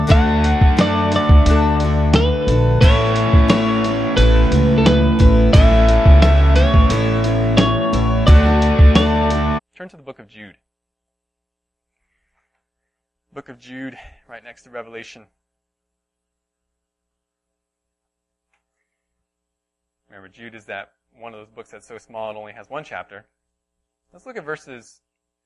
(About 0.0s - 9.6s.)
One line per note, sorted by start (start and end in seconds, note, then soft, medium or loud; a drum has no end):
0.00 0.11 D5 medium
0.07 0.51 D2 medium
0.07 0.75 D3 medium
0.07 2.82 A3 medium
0.07 0.77 D4 medium
0.07 0.77 F#4 medium
0.07 0.80 A4 medium
0.07 kick loud
0.07 closed hi-hat medium
0.11 0.81 F#5 medium
0.44 closed hi-hat medium
0.61 1.16 F#2 medium
0.61 kick medium
0.77 1.11 D3 medium
0.77 1.12 D4 medium
0.77 1.12 F#4 medium
0.77 1.12 A4 medium
0.77 snare loud
0.77 closed hi-hat medium
0.81 1.11 D5 medium
1.12 1.47 F#4 soft
1.12 1.47 A4 soft
1.12 closed hi-hat medium
1.16 1.47 D4 soft
1.16 2.15 D5 medium
1.29 1.43 D2 medium
1.29 kick medium
1.46 2.29 D2 medium
1.46 1.81 D3 medium
1.46 1.81 D4 medium
1.46 1.82 F#4 medium
1.46 closed hi-hat medium
1.51 1.81 A4 medium
1.80 2.49 A4 soft
1.80 closed hi-hat medium
1.84 2.50 D4 soft
1.84 2.49 F#4 medium
2.13 2.81 B4 medium
2.13 snare loud
2.13 closed hi-hat medium
2.47 2.75 A#1 medium
2.47 2.83 F#4 soft
2.47 2.83 A4 medium
2.47 closed hi-hat medium
2.52 2.84 D4 soft
2.81 3.24 A1 loud
2.81 3.50 A2 medium
2.81 5.52 E3 medium
2.81 3.48 A3 medium
2.81 3.50 B3 medium
2.81 3.49 C#4 medium
2.81 3.50 E4 medium
2.81 3.49 C#5 medium
2.81 kick loud
2.81 closed hi-hat medium
3.16 closed hi-hat medium
3.33 4.03 A1 medium
3.33 kick medium
3.48 3.83 A3 medium
3.48 3.85 B3 medium
3.48 3.84 C#4 medium
3.48 3.84 E4 medium
3.48 4.14 C#5 medium
3.48 snare loud
3.48 closed hi-hat medium
3.84 4.20 B3 soft
3.84 4.19 E4 medium
3.84 closed hi-hat medium
3.89 4.19 C#4 soft
4.17 4.45 A1 medium
4.17 4.52 A3 medium
4.17 4.53 C#4 soft
4.17 4.80 B4 medium
4.17 closed hi-hat medium
4.21 4.53 B3 medium
4.21 4.52 E4 medium
4.51 5.07 C#2 medium
4.51 5.20 B3 medium
4.51 5.18 E4 soft
4.51 closed hi-hat medium
4.56 5.21 C#4 soft
4.78 4.86 A4 medium
4.86 5.53 B4 medium
4.86 snare loud
4.86 closed hi-hat medium
5.19 5.48 A1 medium
5.19 5.54 B3 soft
5.19 5.55 C#4 soft
5.19 5.54 E4 medium
5.19 kick medium
5.19 closed hi-hat medium
5.53 5.96 A1 medium
5.53 6.22 A2 medium
5.53 8.24 E3 medium
5.53 6.22 A3 medium
5.53 6.23 B3 medium
5.53 6.22 C#4 medium
5.53 6.21 E5 medium
5.53 kick loud
5.53 closed hi-hat medium
5.57 6.24 E4 medium
5.71 snare soft
5.88 closed hi-hat medium
6.06 6.61 C#2 medium
6.06 kick medium
6.22 6.57 A3 medium
6.22 6.57 B3 medium
6.22 6.57 C#4 medium
6.22 6.55 E4 medium
6.22 6.54 E5 medium
6.22 snare loud
6.22 closed hi-hat medium
6.56 6.90 B3 soft
6.56 6.90 C#4 soft
6.56 6.91 E4 medium
6.56 7.56 C#5 medium
6.56 closed hi-hat medium
6.74 6.87 A1 medium
6.74 kick medium
6.89 7.73 A1 medium
6.89 7.24 A3 soft
6.89 7.25 B3 medium
6.89 7.25 C#4 medium
6.89 closed hi-hat medium
6.93 7.24 E4 medium
7.24 7.93 B3 soft
7.24 7.92 E4 soft
7.24 closed hi-hat medium
7.29 7.94 C#4 soft
7.57 8.26 C#5 medium
7.57 snare loud
7.57 closed hi-hat medium
7.93 8.21 A1 medium
7.93 8.28 B3 soft
7.93 8.28 C#4 soft
7.93 8.27 E4 medium
7.93 closed hi-hat medium
8.27 8.69 D2 loud
8.27 8.94 D3 medium
8.27 9.60 A3 medium
8.27 8.95 D4 medium
8.27 8.96 F#4 medium
8.27 8.99 A4 medium
8.27 8.95 D5 medium
8.27 kick loud
8.27 closed hi-hat medium
8.47 snare soft
8.62 closed hi-hat medium
8.79 9.48 D2 medium
8.79 kick medium
8.95 9.29 D3 medium
8.95 9.30 D4 medium
8.95 9.31 F#4 medium
8.95 9.30 A4 medium
8.95 9.60 D5 medium
8.95 snare loud
8.95 closed hi-hat medium
9.30 9.60 D4 soft
9.30 9.60 F#4 soft
9.30 9.60 A4 soft
9.30 closed hi-hat medium